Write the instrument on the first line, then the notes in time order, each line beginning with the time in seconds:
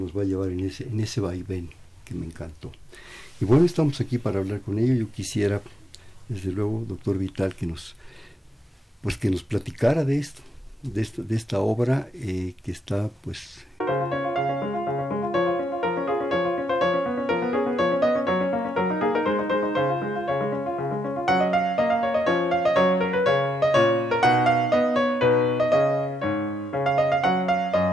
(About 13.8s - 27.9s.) grand piano
13.87 C#3 C5
14.01 F4
14.11 C#4 C#5
14.24 F4
14.36 C#3 F5
14.49 C#4
14.62 G#3
14.74 F4
14.87 C#3
14.98 C#4
15.11 G#3
15.22 F4
15.34 F3 C#5
15.46 F4
15.59 C#4
15.72 F4
15.83 F3 A#4
15.97 C#4
16.07 F4 G#4
16.20 C#4
16.31 F3 C#5
16.45 F4
16.58 C#4
16.69 F4 C5
16.81 F3 C#5
16.94 C#4
17.06 B3
17.17 C#4
17.29 F3 A#4
17.42 B3
17.53 C#4 G#4
17.66 B3
17.78 F3 C#5
17.92 C#4
18.02 B3 D#5
18.15 C#4
18.27 F#3 C#5
18.41 C#4
18.53 A#3
18.65 C#4
18.76 F#3 A#4
18.90 D#4
19.01 A#3 G#4
19.15 D#4 A#4
19.26 G#3 C5
19.39 D#4
19.50 G#3 C5
19.63 D#4
19.75 C#3 C5
19.89 F4
20.02 G#3
20.15 F4
20.28 C#3 C#5
20.41 G#3
20.52 C#4
20.66 F4
20.78 C#3
20.91 G#3
21.04 C#4
21.16 F4
21.28 F#3 C#4 F#5
21.40 D#5
21.53 F5
21.78 A#3 D#5
21.90 F5
22.03 C#5
22.14 D#5
22.26 F3 C#4 C#5
22.51 F5
22.65 D#5
22.76 F#3 C#4 C#5
23.01 A#4
23.13 B4
23.26 C#3 C#5
23.62 D#5
23.74 A#2 C#4 C#5
24.11 A#4
24.23 B2 D#4 F#5
24.46 F5
24.72 B3 D#5
24.96 C#5
25.21 B2 D#4 B4
25.60 D#5
25.72 C#3 C#4 D#5
26.21 G#2 C#5
26.73 C#3 C#4
26.86 F5
26.98 D#5
27.12 F5
27.24 F#3 C#4 F#5
27.48 F5
27.74 F#2 D#5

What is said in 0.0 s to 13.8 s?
nos va a llevar en ese, en ese vaivén que me encantó. Y bueno, estamos aquí para hablar con ello. Yo quisiera, desde luego, doctor Vital, que nos, pues que nos platicara de esto, de, esto, de esta obra eh, que está pues